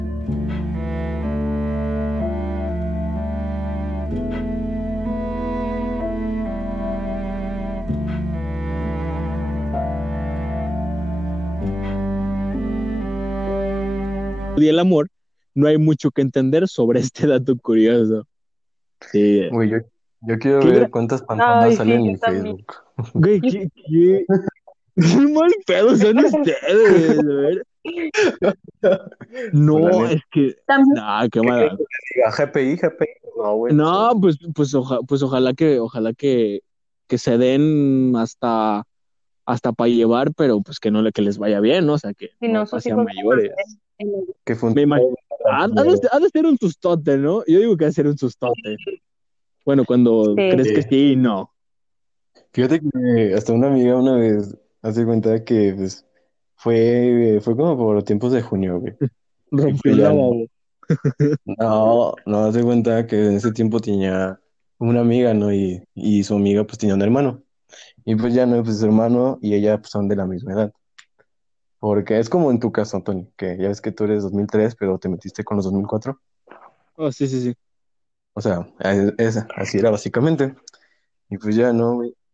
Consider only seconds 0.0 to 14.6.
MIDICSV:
0, 0, Header, 1, 5, 480
1, 0, Start_track
1, 0, Key_signature, -1, "minor"
1, 0, Tempo, 960000
1, 132, Time_signature, 4, 2, 24, 8
1, 2529, Tempo, 936037
1, 5889, Tempo, 921659
1, 7431, End_track
2, 0, Start_track
2, 0, Title_t, "Ambient pad"
2, 0, Program_c, 0, 92
2, 0, Note_on_c, 0, 57, 44
2, 0, Note_on_c, 0, 65, 49
2, 0, Note_on_c, 0, 74, 51
2, 110, Note_off_c, 0, 65, 0
2, 111, Note_off_c, 0, 57, 0
2, 131, Note_off_c, 0, 74, 0
2, 134, Note_on_c, 0, 57, 60
2, 134, Note_on_c, 0, 62, 73
2, 135, Note_on_c, 0, 76, 63
2, 2035, Note_off_c, 0, 57, 0
2, 2035, Note_off_c, 0, 62, 0
2, 2035, Note_off_c, 0, 76, 0
2, 2054, Note_on_c, 0, 57, 67
2, 2054, Note_on_c, 0, 76, 63
2, 2055, Note_on_c, 0, 64, 64
2, 3957, Note_off_c, 0, 57, 0
2, 3957, Note_off_c, 0, 76, 0
2, 3978, Note_off_c, 0, 64, 0
2, 3978, Note_on_c, 0, 57, 65
2, 3978, Note_on_c, 0, 62, 60
2, 3980, Note_on_c, 0, 74, 62
2, 5869, Note_off_c, 0, 57, 0
2, 5870, Note_off_c, 0, 74, 0
2, 5881, Note_on_c, 0, 67, 60
2, 5881, Note_on_c, 0, 74, 62
2, 5882, Note_on_c, 0, 60, 64
2, 5890, Note_off_c, 0, 62, 0
2, 7431, Note_off_c, 0, 60, 0
2, 7431, Note_off_c, 0, 67, 0
2, 7431, Note_off_c, 0, 74, 0
2, 7431, End_track
3, 0, Start_track
3, 0, Title_t, "Felt piano"
3, 0, Program_c, 1, 0
3, 0, Control_c, 1, 64, 127
3, 0, Note_on_c, 1, 38, 27
3, 0, Note_on_c, 1, 45, 26
3, 0, Note_on_c, 1, 57, 31
3, 0, Note_on_c, 1, 65, 29
3, 0, Note_on_c, 1, 74, 28
3, 18, Note_off_c, 1, 45, 0
3, 18, Note_on_c, 1, 45, 25
3, 84, Note_off_c, 1, 57, 0
3, 109, Note_off_c, 1, 38, 0
3, 136, Note_off_c, 1, 45, 0
3, 139, Note_on_c, 1, 38, 59
3, 141, Control_c, 1, 64, 0
3, 142, Note_off_c, 1, 74, 0
3, 144, Note_off_c, 1, 65, 0
3, 233, Control_c, 1, 64, 127
3, 617, Note_on_c, 1, 57, 44
3, 1099, Note_on_c, 1, 65, 45
3, 1102, Note_on_c, 1, 76, 50
3, 1383, Note_off_c, 1, 57, 0
3, 2037, Note_off_c, 1, 38, 0
3, 2037, Note_off_c, 1, 65, 0
3, 2038, Note_off_c, 1, 76, 0
3, 2059, Note_on_c, 1, 40, 53
3, 2062, Control_c, 1, 64, 0
3, 2145, Control_c, 1, 64, 127
3, 2531, Note_on_c, 1, 57, 45
3, 3013, Note_on_c, 1, 64, 38
3, 3013, Note_on_c, 1, 76, 46
3, 3301, Note_off_c, 1, 57, 0
3, 3957, Note_off_c, 1, 76, 0
3, 3958, Note_off_c, 1, 64, 0
3, 3959, Note_off_c, 1, 40, 0
3, 3980, Note_on_c, 1, 38, 53
3, 3986, Control_c, 1, 64, 0
3, 4063, Control_c, 1, 64, 127
3, 4457, Note_on_c, 1, 57, 42
3, 4928, Note_on_c, 1, 77, 49
3, 4931, Note_on_c, 1, 76, 49
3, 5218, Note_off_c, 1, 57, 0
3, 5867, Note_off_c, 1, 77, 0
3, 5869, Note_off_c, 1, 76, 0
3, 5870, Note_off_c, 1, 38, 0
3, 5891, Note_on_c, 1, 43, 62
3, 5899, Control_c, 1, 64, 0
3, 5990, Control_c, 1, 64, 127
3, 6372, Note_on_c, 1, 60, 46
3, 6857, Note_on_c, 1, 67, 45
3, 6858, Note_on_c, 1, 74, 49
3, 7138, Note_off_c, 1, 60, 0
3, 7431, Note_off_c, 1, 43, 0
3, 7431, Note_off_c, 1, 67, 0
3, 7431, Note_off_c, 1, 74, 0
3, 7431, End_track
4, 0, Start_track
4, 0, Title_t, "Cello"
4, 0, Program_c, 2, 42
4, 138, Note_on_c, 2, 53, 58
4, 373, Note_on_c, 2, 52, 68
4, 381, Note_off_c, 2, 53, 0
4, 613, Note_on_c, 2, 50, 59
4, 620, Note_off_c, 2, 52, 0
4, 1094, Note_on_c, 2, 55, 66
4, 1102, Note_off_c, 2, 50, 0
4, 1341, Note_on_c, 2, 53, 58
4, 1349, Note_off_c, 2, 55, 0
4, 1579, Note_on_c, 2, 55, 59
4, 1586, Note_off_c, 2, 53, 0
4, 2048, Note_off_c, 2, 55, 0
4, 2051, Note_on_c, 2, 57, 53
4, 2529, Note_on_c, 2, 59, 57
4, 2536, Note_off_c, 2, 57, 0
4, 3012, Note_on_c, 2, 57, 61
4, 3020, Note_off_c, 2, 59, 0
4, 3244, Note_on_c, 2, 55, 59
4, 3252, Note_off_c, 2, 57, 0
4, 3962, Note_off_c, 2, 55, 0
4, 3965, Note_on_c, 2, 53, 61
4, 4210, Note_on_c, 2, 52, 73
4, 4218, Note_off_c, 2, 53, 0
4, 4920, Note_off_c, 2, 52, 0
4, 4923, Note_on_c, 2, 52, 61
4, 5405, Note_on_c, 2, 53, 57
4, 5412, Note_off_c, 2, 52, 0
4, 5887, Note_off_c, 2, 53, 0
4, 5893, Note_on_c, 2, 55, 61
4, 6374, Note_on_c, 2, 57, 64
4, 6382, Note_off_c, 2, 55, 0
4, 6616, Note_on_c, 2, 55, 73
4, 6624, Note_off_c, 2, 57, 0
4, 7326, Note_off_c, 2, 55, 0
4, 7329, Note_on_c, 2, 55, 53
4, 7431, Note_off_c, 2, 55, 0
4, 7431, End_track
5, 0, Start_track
5, 0, Title_t, "Sub bass"
5, 0, Program_c, 3, 38
5, 0, Note_on_c, 3, 38, 55
5, 111, Note_off_c, 3, 38, 0
5, 136, Note_on_c, 3, 38, 81
5, 2057, Note_on_c, 3, 28, 70
5, 2064, Note_off_c, 3, 38, 0
5, 3978, Note_on_c, 3, 38, 64
5, 3985, Note_off_c, 3, 28, 0
5, 5891, Note_on_c, 3, 31, 67
5, 5898, Note_off_c, 3, 38, 0
5, 7431, Note_off_c, 3, 31, 0
5, 7431, End_track
0, 0, End_of_file